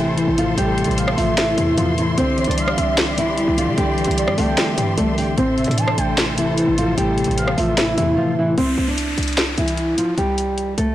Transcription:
Already playing: A1 A2 C3 E3 A3 E4 A4 C5 E5 C6
0.00 E3
0.18 E3, closed hi-hat
0.28 A1
0.38 A2 F3 F4, closed hi-hat
0.57 A1 A2 G3 G4, closed hi-hat
0.78 C3, closed hi-hat
0.84 A1, closed hi-hat
0.91 closed hi-hat
0.98 E3 F5, closed hi-hat
1.08 cross-stick
1.17 A1 F3 A3 F4 E5, open hi-hat
1.38 E3 E4, snare, clap, closed hi-hat
1.57 E2 C3 E3 E4, closed hi-hat
1.77 E2 E3 F3 F4, closed hi-hat
1.98 A2 E3 E4, closed hi-hat
2.18 C2 D3 C4 G4 C5 D5, closed hi-hat
2.38 E3 C5, closed hi-hat
2.44 C2 D4, closed hi-hat
2.49 D5, closed hi-hat
2.58 G3 F5, closed hi-hat
2.68 cross-stick
2.78 C2 C4 E5, closed hi-hat
2.98 snare, clap, closed hi-hat
3.18 E3 E4, closed hi-hat
3.38 G3, closed hi-hat
3.48 C2
3.58 D3 F3 F4, closed hi-hat
3.68 C3
3.77 C2 D3 G3 G4, closed hi-hat
3.98 E3, closed hi-hat
4.04 C2, closed hi-hat
4.11 closed hi-hat
4.17 G3 D5, closed hi-hat
4.28 G2, cross-stick
4.38 C2 A3 C4 A4 G5, open hi-hat
4.58 snare, clap, closed hi-hat
4.77 G2 E3 G3 G4, closed hi-hat
4.97 C2 G3 A3 A4, closed hi-hat
5.18 D3 G3 G4, open hi-hat
5.37 A1 A2 C4 A4 C5, closed hi-hat
5.58 C3 E5, closed hi-hat
5.64 A2 D4, closed hi-hat
5.69 D5, closed hi-hat
5.78 E3 A5, closed hi-hat
5.88 cross-stick
5.98 A1 A3 G5, closed hi-hat
6.18 snare, clap, closed hi-hat
6.38 C3 E3 E4, closed hi-hat
6.58 E3, closed hi-hat
6.68 A1
6.78 A2 F3 F4, closed hi-hat
6.97 A1 A2 G3 G4, closed hi-hat
7.18 C3, closed hi-hat
7.24 A1, closed hi-hat
7.31 closed hi-hat
7.38 E3 F5, closed hi-hat
7.48 cross-stick
7.57 A1 F3 A3 F4 E5, open hi-hat
7.78 E3 E4, snare, clap, closed hi-hat
7.98 E2 C3 E3 E4, closed hi-hat
8.17 E3 F3 F4
8.38 A2 E3 E4
8.58 C2 C4 C5, closed hi-hat, downlifter
8.78 C2
8.88 D4 D5
8.98 closed hi-hat
9.18 C2, closed hi-hat
9.23 closed hi-hat
9.28 closed hi-hat
9.33 closed hi-hat
9.38 snare, clap, closed hi-hat
9.58 C2 E3 E4, closed hi-hat
9.68 closed hi-hat
9.77 closed hi-hat
9.98 F3 F4, closed hi-hat
10.17 C2 G3 G4, closed hi-hat
10.38 closed hi-hat
10.58 closed hi-hat
10.78 C2 A3 A4, closed hi-hat

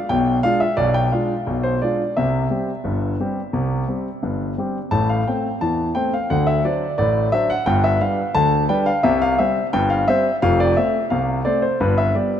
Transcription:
0.09 B1 B2 G5
0.43 G#3 D4 F4 F5
0.60 E5
0.77 B1 B2 D5
0.94 G5
1.12 G#3 D4 F4 F5
1.47 B1 B2
1.63 C5
1.82 G#3 D4 F4 D5
2.17 C2 C3 E5
2.50 G3 C4 G4
2.84 G1 G2
3.20 G3 C4 G4
3.53 C2 C3
3.88 G3 C4 G4
4.23 G1 G2
4.58 G3 C4 G4
4.91 A1 A2 A5
5.09 F5
5.28 A3 C4 C5 G5
5.61 E2 E3 A5
5.95 A3 C4 C5 G5
6.14 F5
6.30 D2 D3 F#5
6.47 E5
6.65 F#3 D4 C5 D5
6.98 A1 A2 D5
7.32 F#3 D4 C5 E5
7.50 F#5
7.66 G1 G2 G5
7.84 E5
8.01 G3 D4 B4 F5
8.35 D2 D3 A5
8.69 G3 D4 B4 G5
8.86 F5
9.03 C2 C3 E5
9.22 F5
9.38 G3 C4 C5 E5
9.73 G1 G2 G5
9.90 F5
10.08 G3 C4 C5 E5
10.42 F1 F2 F5
10.60 D5
10.77 A3 C4 C5 E5
11.10 C2 C3 F5
11.45 A3 C4 C5 D5
11.62 C5
11.80 G1 G2 B4
11.98 E5
12.15 G3 B3 G4 D5

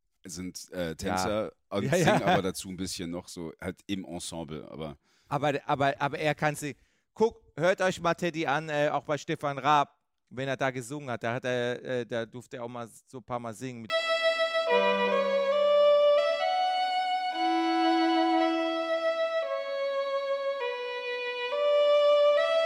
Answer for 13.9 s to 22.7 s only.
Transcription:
Already playing: E5
14.69 G3 B4
15.11 C#5
15.52 D5
16.17 E5
16.40 F#5
17.36 E4 F#5
18.41 E5
19.47 C#5
20.60 B4
21.52 D5
22.37 E5

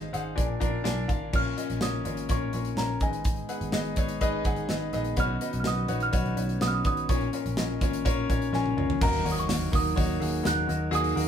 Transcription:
Already playing: G#2 D#4 G#4 C5 D#5 F5 G#5
0.13 G#1 D#4 G#4 C5 F5 F#5, closed hi-hat
0.20 F#5
0.35 A#1 A#2 D4 F4 A#4 D5 G#5, kick, closed hi-hat
0.60 A#1 D4 F4 A#4 D5 A#5, kick, closed hi-hat
0.84 B1 D4 F4 A#4 D5 G#5, snare, closed hi-hat
1.08 G#1 D4 F4 A#4 F5 A#5, kick, closed hi-hat
1.33 A#1 A#2 C#3 F3 A#3 C#4 F4 A#4 C#5 F6, kick, crash
1.57 C#4 F4 A#4 D#5, closed hi-hat
1.70 A#1, closed hi-hat
1.81 A#1 C#4 F4 A#4 C#5 D#6, snare
2.05 G#1 C#4 F4 A#4 C#5, closed hi-hat
2.17 closed hi-hat
2.29 A#1 C#4 F4 A#4 C#5 C#6, kick, closed hi-hat
2.53 A#1 C#4 F4 A#4 C#5, closed hi-hat
2.65 closed hi-hat
2.77 A#1 C#4 F4 A#4 C#5 A#5, snare
3.00 G#1 G#2 D#3 G#3 B3 D#4 G#4 A#4 D#5 G#5, kick, closed hi-hat
3.08 B4
3.13 closed hi-hat
3.24 kick, closed hi-hat
3.36 closed hi-hat
3.49 D#4 G#4 B4 F#5, closed hi-hat
3.61 G#1, closed hi-hat
3.72 G#1 D#4 G#4 B4 D#5, snare
3.85 closed hi-hat
3.96 G#1 D#4 G#4 B4 C#5, kick, closed hi-hat
4.08 closed hi-hat
4.21 G#1 D#4 G#4 B4 D#5, kick, closed hi-hat
4.45 G#1 D#4 G#4 B4 F#5 G#5, kick, closed hi-hat
4.56 closed hi-hat
4.69 G#1 D#4 G#4 B4 D#5, snare
4.93 A#1 D#4 G#4 B4 D#5, snare, closed hi-hat
5.04 closed hi-hat
5.17 B1 B2 C#4 D#4 F#4 B4 C#5 F6, kick, closed hi-hat
5.41 D#4 F#4 B4 D#5, closed hi-hat
5.53 B1, closed hi-hat
5.60 F6
5.64 B1 D#4 F#4 B4 D#5 D#6, snare
5.88 A#1 D#4 F#4 B4 C#5, closed hi-hat
6.00 F6, closed hi-hat
6.12 B1 D#4 F#4 B4 C#5, kick, closed hi-hat
6.25 closed hi-hat
6.37 B1 D#4 F#4 B4 C#5, closed hi-hat
6.49 closed hi-hat
6.61 B1 D#4 F#4 B4 C#5 D#6, snare
6.68 F6
6.74 D#6
6.85 G#1 D#4 F#4 B4 C#5 D#6, kick, closed hi-hat
6.97 closed hi-hat
7.09 A#1 A#2 F3 A#3 C#4 F4 A#4 C#5 C#6, kick, closed hi-hat
7.21 closed hi-hat
7.33 C#4 F4 A#4 C#5, closed hi-hat
7.46 A#1, closed hi-hat
7.57 A#1 C#4 F4 A#4 D#5, snare
7.81 G#1 C#4 F4 A#4 C#5, kick, closed hi-hat
7.93 closed hi-hat
8.05 A#1 C#4 F4 A#4 C#5, kick, closed hi-hat
8.29 A#1 C#4 F4 A#4 C#5, kick, closed hi-hat
8.42 closed hi-hat
8.53 A#1 C#4 F4 A#4 C#5 G#5, snare
8.66 high tom
8.77 C#2 C#4 F4 A#4 C#5, mid tom
8.90 floor tom
9.01 D#2 D#3 F#3 A#3 D#4 F#4 A#4 A#5, kick, crash, impact
9.13 open hi-hat
9.25 D#2 A#3 D#4 F#4 C#5, hi-hat pedal, open hi-hat
9.32 D#6
9.37 C#6, hi-hat pedal
9.48 D#2 A#3 D#4 F#4 C#5, snare, hi-hat pedal, open hi-hat
9.72 D#2 A#3 D#4 F#4 A#4 D#6, kick, hi-hat pedal, open hi-hat
9.96 D#2 A#3 D#4 F#4 C#5, kick, hi-hat pedal, open hi-hat
10.20 D#2 A#3 D#4 F#4 G#4, hi-hat pedal, open hi-hat
10.43 D#2 A#3 D#4 F#4 A#4 F#6, snare, hi-hat pedal, open hi-hat
10.67 D#2 A#3 D#4 F#4 A#4, hi-hat pedal, open hi-hat
10.91 D#2 D#3 A#3 D#4 F#4 G#4, hi-hat pedal, open hi-hat
10.95 D#6
11.04 open hi-hat
11.15 D#2 A#3 D#4 F#4 A#4, hi-hat pedal, open hi-hat

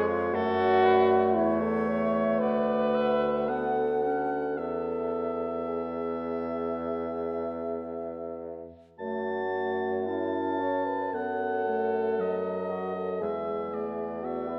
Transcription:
Already playing: F2 G#3 C#5
0.08 F4
0.33 F#2 A3 F#4 A4 C#5
0.83 B4 D5
1.35 E2 E4 C#5 E5
1.61 A4
1.88 C#5
2.39 D2 B4 D5 F#5
2.94 E5
3.47 B3 A4 F#5
4.03 C#4 F#5
4.57 E2 B3 A4 E5
5.68 G#4
8.98 F#2 A3 F#4 C#5 A5
9.55 A3
10.06 C#4 E4 C#5 A5
10.60 C#5
10.86 B4
11.12 F#2 B3 A4 F#5
11.67 A3
12.19 F#3 D#5
12.70 F#4
12.95 A4
13.21 E2 G#3 G#4 E5
13.73 A3 D5
14.22 B3 F#4 D5 E5
14.48 B4

